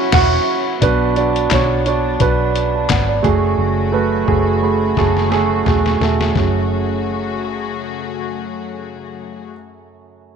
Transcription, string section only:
Already playing: F#3 C#4 E4
0.81 F#3 B3 D4
3.24 C#3 A3 F#4
6.35 C#3 F#3 A3 F#4 G#4

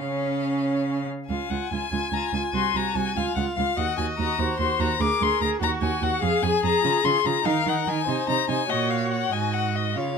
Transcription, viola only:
0.00 C#4
1.29 F4
1.50 F4
1.71 F4
1.92 F4
2.13 F4
2.34 F4
2.54 F#4
2.75 F#4
2.96 F#4
3.16 F4
3.37 F4
3.58 F4
3.78 F#4
3.98 F#4
4.19 F#4
4.39 F#4
4.59 F#4
4.80 F#4
5.01 G#4
5.21 G#4
5.41 G#4
5.61 F#4
5.82 F#4
6.02 F#4
6.22 G#4
6.43 G#4
6.63 G#4
6.83 F4
7.04 F4
7.24 F4
7.44 D#4
7.66 D#4
7.87 D#4
8.07 D#4
8.28 D#4
8.48 D#4
8.70 F#4
9.33 F#4
9.96 F4

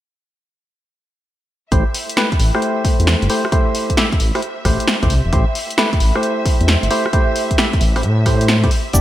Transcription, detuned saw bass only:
1.72 A1
2.40 A1
3.00 E2
3.22 G1
4.20 A1
4.65 A1
5.03 A1
5.10 C2
5.25 E1
5.33 A1
6.00 A1
6.61 E2
6.83 G1
7.81 A1
8.03 A2
8.94 E1

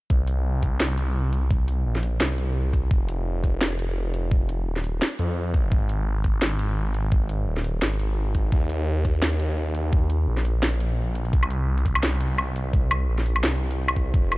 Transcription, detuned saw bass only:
0.10 C2
0.80 C2
1.86 A#1
2.21 C2
2.91 F1
3.62 F1
4.67 D#1
5.19 F2
5.72 G#1
6.42 G#1
7.47 D#1
7.82 G#1
8.52 D#2
9.23 D#2
10.28 A#1
10.63 A#1
11.33 C2
12.03 C2
13.09 A#1
13.44 C2
14.14 F1

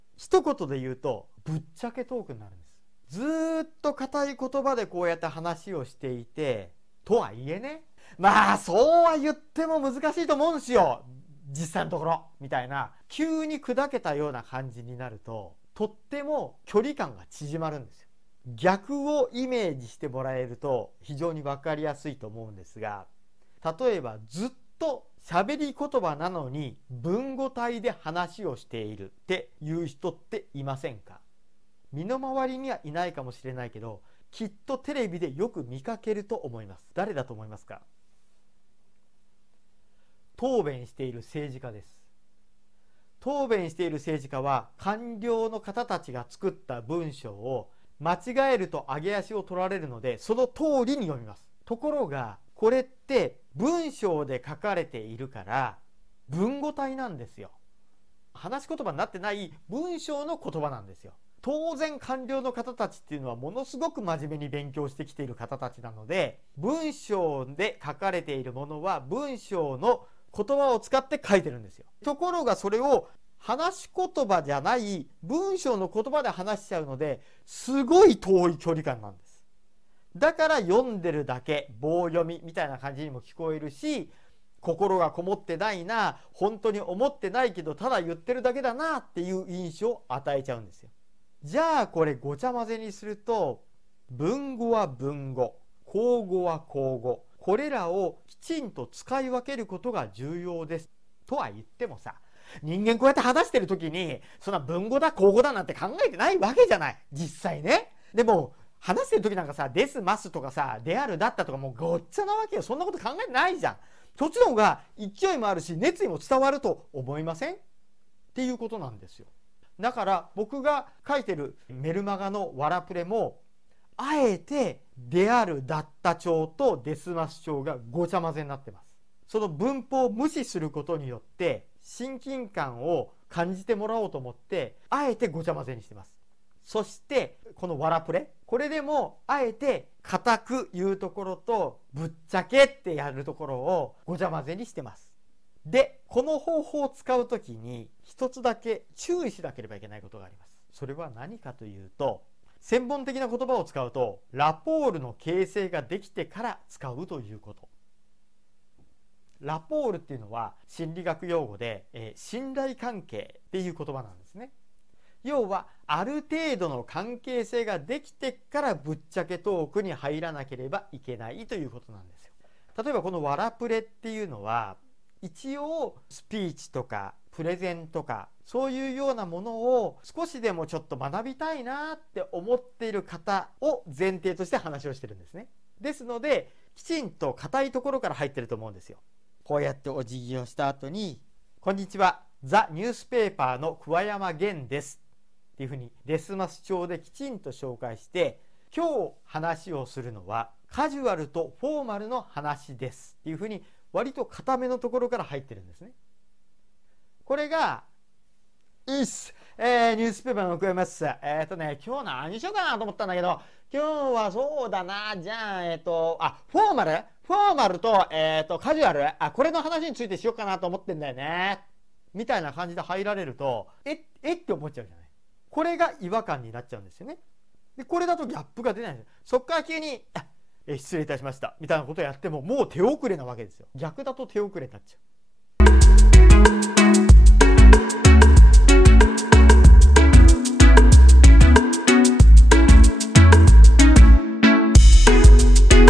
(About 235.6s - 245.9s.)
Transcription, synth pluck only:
236.13 E4 F#4
236.30 G#3 E4 G#4
236.77 G#3 E4 F#4
237.41 C#4 F#4
237.57 A3 C#4 F#4
238.04 A3 C#4 F#4
238.68 C#4 F#4
238.85 A3 C#4 F#4
239.32 A3 C#4 F#4
239.96 C#4 E4
240.13 B3 C#4 E4
240.60 B3 C#4 E4
241.24 C#4 E4
241.40 B3 C#4 E4
241.87 B3 C#4 F#4
242.51 C#4 E4
242.68 A3 C#4 E4
243.15 A3 C#4 E4
243.79 C#4 D#4
243.96 A3 C#4 E4
244.43 A3 C#4 E4
245.07 B3 E4 F#4 G#4
245.70 B3 E4 F#4 G#4

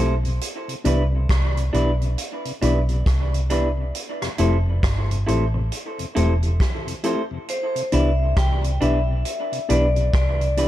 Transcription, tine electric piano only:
Already playing: A3 C4 E4 G4
0.84 B3 D4 E4 G4
1.73 B3 D4 E4 G4
2.62 B3 D4 E4 G4
2.89 E4 G4
3.50 B3 D4 E4 G4
4.39 A3 C4 E4 G4
5.27 A3 C4 E4 G4
6.16 A3 C4 E4 G4
6.43 E4 G4
7.04 A3 C4 E4 G4
7.92 B3 D4 E4 G4
8.81 B3 D4 E4 G4
9.69 B3 D4 E4 G4
9.96 E4 G4
10.57 B3 D4 E4 G4

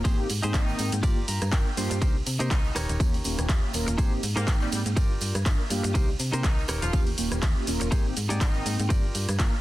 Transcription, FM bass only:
0.05 G#1
0.30 G#2
0.44 G#2
0.54 G#1
0.79 G#2
0.93 G#2
1.03 G1
1.28 G2
1.42 G2
1.52 G1
1.77 G2
1.91 G2
2.02 C2
2.27 C3
2.40 C3
2.51 C2
2.76 D#1
2.89 D#1
3.00 D#2
3.25 D#1
3.38 D#1
3.49 D#2
3.74 D#1
3.88 D#1
3.98 G#1
4.23 G#2
4.37 G#2
4.48 G#1
4.72 G#2
4.86 G#2
4.97 G1
5.21 G2
5.35 G2
5.46 G1
5.70 G2
5.84 G2
5.95 C2
6.20 C3
6.33 C3
6.44 C2
6.69 D#1
6.83 D#1
6.93 D#2
7.18 D#1
7.32 D#1
7.43 D#2
7.68 D#1
7.81 D#1
7.92 G#1
8.17 G#2
8.31 G#2
8.41 G#1
8.66 G#2
8.79 G#2
8.90 G1
9.15 G2
9.29 G2
9.39 G1

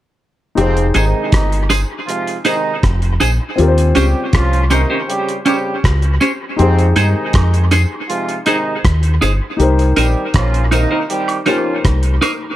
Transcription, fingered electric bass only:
0.58 F1
0.96 G#1
1.33 G1
2.83 F1
3.22 A#1
3.59 D#2
3.97 C#2
4.34 C2
5.85 C#2
6.59 F2
6.96 G2
7.34 F2
8.85 D#2
9.22 G1
9.60 C2
9.97 A#1
10.35 A#1
11.85 C2

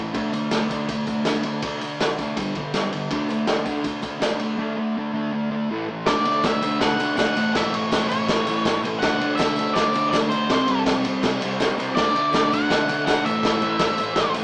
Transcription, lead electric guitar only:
6.06 D5
6.46 E5
6.81 F#5
7.18 F#5
7.57 E5
7.75 C#5
8.09 C#5
8.99 F#5
9.35 E5
9.73 D5
10.10 D5
10.29 C5
11.95 D5
12.53 F#5
13.06 F#5
13.26 E5

